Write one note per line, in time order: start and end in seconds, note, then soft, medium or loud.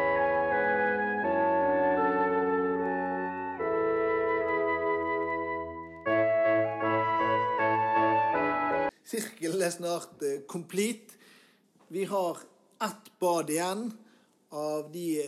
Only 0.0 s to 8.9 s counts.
0.00 0.48 E2 medium
0.00 1.24 B3 medium
0.00 0.53 C#5 medium
0.00 1.24 G#5 medium
0.00 0.18 B5 medium
0.16 1.23 G#5 medium
0.51 1.22 G#2 soft
0.51 0.98 B4 medium
1.23 3.24 F#2 medium
1.23 1.62 E4 medium
1.23 1.95 C#5 medium
1.23 1.62 A5 medium
1.23 2.62 A5 medium
1.61 2.00 D4 medium
1.61 2.48 F#5 medium
1.97 3.28 C#4 medium
1.97 2.77 A4 medium
2.76 3.58 F#4 medium
2.76 3.20 G#5 medium
2.76 3.30 A5 soft
3.18 3.61 A5 medium
3.58 5.69 E2 soft
3.58 5.70 E4 medium
3.58 4.43 A4 medium
3.58 5.67 E5 soft
3.58 5.69 B5 soft
4.41 5.25 G#4 medium
6.06 6.22 A2 medium
6.06 6.22 E4 medium
6.06 6.22 C#5 medium
6.06 6.67 E5 medium
6.44 6.61 A2 medium
6.44 6.60 E4 medium
6.44 6.60 C#5 medium
6.65 6.85 G#5 medium
6.80 6.98 A2 medium
6.80 6.98 E4 medium
6.80 6.96 C#5 medium
6.80 7.21 E5 medium
6.80 7.60 B5 medium
7.19 7.36 A2 medium
7.19 7.36 E4 medium
7.19 7.59 B4 medium
7.19 7.35 C#5 medium
7.58 7.74 A2 medium
7.58 7.75 E4 medium
7.58 7.96 C#5 medium
7.58 7.75 C#5 medium
7.58 8.34 A5 medium
7.95 8.11 A2 medium
7.95 8.12 E4 medium
7.95 8.11 C#5 medium
7.95 8.35 D5 medium
8.32 8.49 E2 medium
8.32 8.50 D4 medium
8.32 8.51 B4 medium
8.32 8.72 E5 medium
8.32 8.89 G#5 loud
8.70 8.86 E2 medium
8.70 8.87 D4 medium
8.70 8.88 B4 medium
8.70 8.89 C#5 medium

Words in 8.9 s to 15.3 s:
sirkelen er snart uh, complete. Vi har ett bad igjen av de